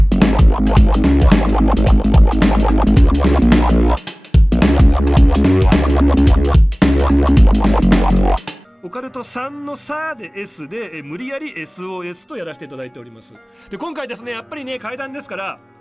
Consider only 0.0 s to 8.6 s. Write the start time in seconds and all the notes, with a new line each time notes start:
0.12 F#1, closed hi-hat
0.21 G#1, snare, closed hi-hat
0.39 kick, closed hi-hat
0.67 cross-stick, closed hi-hat
0.77 kick, closed hi-hat
0.94 closed hi-hat
1.04 C#2, snare
1.22 kick, closed hi-hat
1.31 G#1, cross-stick, snare, closed hi-hat
1.49 closed hi-hat
1.77 G#1, closed hi-hat
1.87 kick, closed hi-hat
2.04 G#1, closed hi-hat
2.14 kick
2.32 closed hi-hat
2.41 G#1, snare, closed hi-hat
2.60 closed hi-hat
2.69 cross-stick
2.87 G#1, closed hi-hat
2.97 C#2, kick, closed hi-hat
3.15 closed hi-hat
3.24 snare
3.42 A#1, closed hi-hat
3.52 cross-stick, snare, closed hi-hat
3.70 closed hi-hat
3.97 closed hi-hat
4.07 cross-stick, closed hi-hat
4.25 closed hi-hat
4.34 kick
4.52 A#1, closed hi-hat
4.62 C#2, snare, closed hi-hat
4.79 kick, closed hi-hat
5.07 cross-stick, closed hi-hat
5.17 kick, closed hi-hat
5.35 closed hi-hat
5.44 F#2, snare
5.62 kick, closed hi-hat
5.72 C#2, cross-stick, snare, closed hi-hat
5.90 closed hi-hat
6.17 C#2, closed hi-hat
6.27 kick, closed hi-hat
6.45 closed hi-hat
6.54 kick
6.72 closed hi-hat
6.82 C#2, snare, closed hi-hat
7.00 closed hi-hat
7.09 C#2, cross-stick
7.27 closed hi-hat
7.37 G#1, kick, closed hi-hat
7.55 closed hi-hat
7.64 snare
7.82 F#1, closed hi-hat
7.92 cross-stick, snare, closed hi-hat
8.10 closed hi-hat
8.16 closed hi-hat
8.37 closed hi-hat
8.47 cross-stick, closed hi-hat